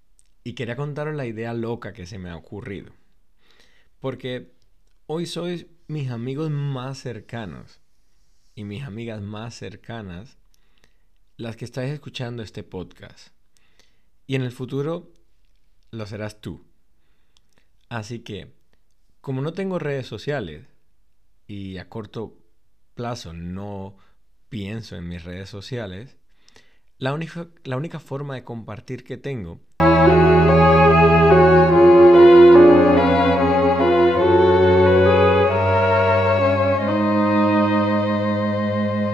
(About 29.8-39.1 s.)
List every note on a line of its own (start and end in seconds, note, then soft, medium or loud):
29.80 31.74 E2 medium
29.80 30.07 E4 medium
29.80 30.11 C#5 soft
29.80 30.12 G#5 soft
30.06 30.47 F#4 medium
30.06 30.50 G#4 soft
30.10 30.50 E5 soft
30.48 31.32 G#4 medium
30.48 30.90 C#5 soft
30.48 30.90 G#5 soft
30.90 31.32 G#4 soft
30.90 31.34 E5 soft
31.30 31.71 F#4 medium
31.30 31.72 C#5 soft
31.30 31.73 G#5 soft
31.72 34.22 F2 medium
31.72 32.56 F4 medium
31.72 32.15 G#4 soft
31.72 32.17 C#5 soft
32.14 32.56 B4 soft
32.14 32.56 F5 soft
32.55 32.97 D4 medium
32.55 32.99 G#4 soft
32.55 32.98 C#5 soft
32.96 33.81 C#4 medium
32.96 33.38 B4 soft
32.96 33.37 F5 soft
33.38 33.81 G#4 soft
33.38 33.80 C#5 soft
33.79 34.23 F4 medium
33.79 34.21 B4 soft
33.79 34.19 F5 soft
34.20 35.47 F#2 soft
34.20 35.07 F#4 medium
34.20 34.88 A4 soft
34.20 35.50 C#5 medium
34.87 35.50 B4 soft
35.06 35.52 G#4 medium
35.49 36.85 G2 soft
35.49 36.40 A#4 medium
35.49 36.85 C#5 soft
35.49 36.87 E5 soft
36.41 36.89 C#4 soft
36.87 39.14 G#2 soft
36.87 38.34 D#4 soft
36.87 39.14 C5 soft
36.87 39.14 D#5 soft